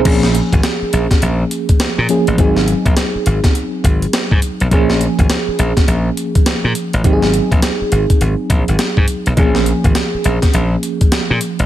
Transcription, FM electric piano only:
0.00 0.23 C4 medium
0.05 2.05 F3 medium
0.05 2.05 A#3 medium
0.05 2.06 C#4 medium
0.05 2.06 G#4 medium
2.09 2.38 F3 medium
2.09 2.38 A#3 medium
2.09 2.39 C#4 soft
2.09 2.39 G#4 medium
2.38 4.67 F#3 medium
2.38 4.67 C4 medium
2.38 4.68 D#4 medium
2.38 4.68 G#4 medium
4.71 7.00 F3 medium
4.71 7.01 A#3 medium
4.71 7.01 C#4 medium
4.71 7.02 G#4 medium
7.04 9.33 F#3 medium
7.04 9.34 C4 medium
7.04 9.34 D#4 medium
7.04 7.13 G4 medium
7.13 9.38 G#4 medium
9.37 11.65 F3 medium
9.37 11.65 A#3 medium
9.37 11.65 C#4 medium
9.37 11.65 G#4 medium

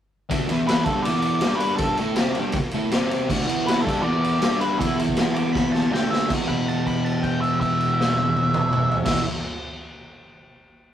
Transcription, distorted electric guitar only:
0.29 0.47 D3 loud
0.29 0.49 A3 medium
0.29 0.49 D4 loud
0.50 0.86 E3 medium
0.50 0.86 B3 medium
0.50 0.86 E4 loud
0.88 1.05 G3 medium
0.88 1.05 D4 loud
0.88 1.06 G4 loud
1.07 1.43 E3 loud
1.07 1.43 B3 loud
1.07 1.43 E4 loud
1.45 1.99 G3 medium
1.45 2.00 D4 medium
1.45 2.00 G4 loud
2.00 2.17 A3 loud
2.00 2.17 E4 loud
2.00 2.18 A4 loud
2.18 2.36 C4 medium
2.18 2.36 G4 loud
2.18 2.37 C5 loud
2.39 2.55 G3 medium
2.39 2.55 D4 loud
2.39 2.56 G4 loud
2.59 muted distorted electric guitar stroke medium
2.74 2.92 A3 medium
2.74 2.92 E4 loud
2.74 2.93 A4 medium
2.94 3.30 C4 medium
2.94 3.30 G4 loud
2.94 3.30 C5 loud
3.29 3.46 D3 loud
3.29 3.47 A3 medium
3.29 3.48 D4 loud
3.46 3.84 E3 loud
3.46 3.85 B3 medium
3.46 3.85 E4 loud
3.85 4.03 G3 medium
3.85 4.03 D4 loud
3.85 4.05 G4 loud
4.02 4.40 E3 loud
4.02 4.40 B3 loud
4.02 4.41 E4 loud
4.40 4.78 G3 loud
4.40 4.79 D4 loud
4.40 4.79 G4 loud
4.79 5.90 E3 loud
4.79 5.91 B3 loud
4.79 5.92 E4 loud
5.90 6.28 D3 medium
5.90 6.29 A3 medium
5.90 6.29 D4 loud
6.28 9.04 E2 loud
6.28 9.06 B2 loud
6.28 9.08 E3 loud
9.04 9.21 E2 medium
9.04 9.23 B2 loud
9.04 9.23 E3 loud

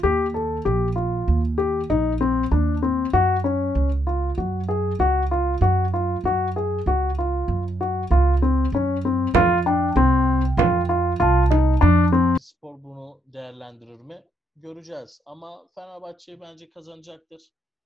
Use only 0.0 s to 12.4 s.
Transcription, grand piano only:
0.03 0.25 G4 medium
0.34 0.56 A4 medium
0.65 0.87 G4 medium
0.96 1.40 F4 medium
1.58 1.80 G4 medium
1.90 2.12 D#4 medium
2.21 2.43 C4 medium
2.52 2.74 D4 medium
2.82 3.05 C4 medium
3.13 3.36 F#4 medium
3.44 3.89 C#4 medium
4.07 4.29 F4 medium
4.38 4.60 F#4 soft
4.68 4.91 G#4 medium
5.00 5.22 F#4 medium
5.31 5.53 F4 medium
5.62 5.84 F#4 medium
5.94 6.16 F4 medium
6.25 6.47 F#4 medium
6.56 6.78 G#4 medium
6.87 7.09 F#4 medium
7.18 7.62 F4 medium
7.81 8.02 F#4 medium
8.11 8.33 F4 medium
8.42 8.64 C4 medium
8.75 8.96 C#4 medium
9.05 9.27 C4 medium
9.35 9.57 F4 medium
9.66 9.88 D4 medium
9.97 10.41 C4 medium
10.58 10.80 F4 medium
10.89 11.11 F4 medium
11.20 11.42 F4 medium
11.51 11.73 D#4 medium
11.81 12.04 D4 medium
12.12 12.35 C4 medium

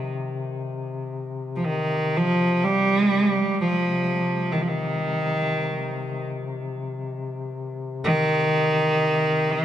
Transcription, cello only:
0.00 0.10 D#3 medium
1.56 1.66 F3 soft
1.65 2.18 D#3 medium
2.17 2.65 F3 medium
2.64 3.60 G3 medium
3.61 4.54 F3 medium
4.52 4.63 D#3 medium
4.61 4.69 F3 soft
4.68 6.27 D#3 medium
8.05 9.53 D#3 medium
9.51 9.65 E3 medium

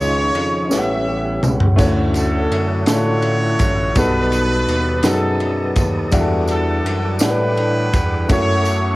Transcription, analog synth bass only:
0.00 0.31 C#2 loud
0.35 0.68 F2 medium
0.71 1.39 A1 loud
1.44 1.77 C#2 medium
1.78 2.47 D2 loud
2.51 2.85 F#2 medium
2.87 3.56 A2 loud
3.59 3.93 A1 medium
3.96 4.64 B1 loud
4.68 5.01 D#2 medium
5.04 5.73 F#2 medium
5.76 6.10 D#2 medium
6.12 6.81 E2 loud
6.85 7.18 F#2 medium
7.21 7.89 A2 loud
7.93 8.27 E2 medium
8.30 8.95 F#2 loud

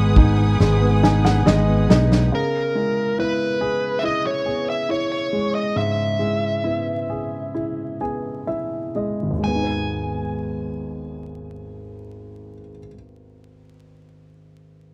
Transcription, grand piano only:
0.00 0.60 G#3 medium
0.00 0.16 D#4 soft
0.17 1.02 D#4 medium
0.60 1.44 G#3 medium
1.03 1.88 D#4 medium
1.03 1.23 G#5 medium
1.25 1.44 F#5 medium
1.46 2.29 G#3 medium
1.46 1.86 D#5 medium
1.90 2.31 D#4 medium
1.90 2.29 D#5 medium
2.32 5.72 C#3 medium
2.75 4.42 G#3 soft
3.18 4.02 E4 soft
3.61 4.44 G#4 soft
4.03 4.88 E4 soft
4.46 6.16 G#4 soft
4.89 6.60 E4 soft
5.33 6.18 G#3 soft
5.76 9.39 G#2 soft
6.19 7.96 G#3 soft
6.64 7.53 E4 soft
7.10 7.99 G#4 soft
7.54 8.46 E4 soft
8.01 9.39 G#4 soft
8.01 8.44 G#5 soft
8.47 9.40 E4 soft
8.47 8.91 E5 soft
8.96 9.38 G#3 soft
8.96 9.40 D#5 soft
9.22 12.53 G#1 soft
9.31 12.61 D#2 soft
9.39 12.69 G#3 soft
9.47 12.77 B3 soft
9.55 12.86 D#4 soft
9.64 12.94 B4 soft

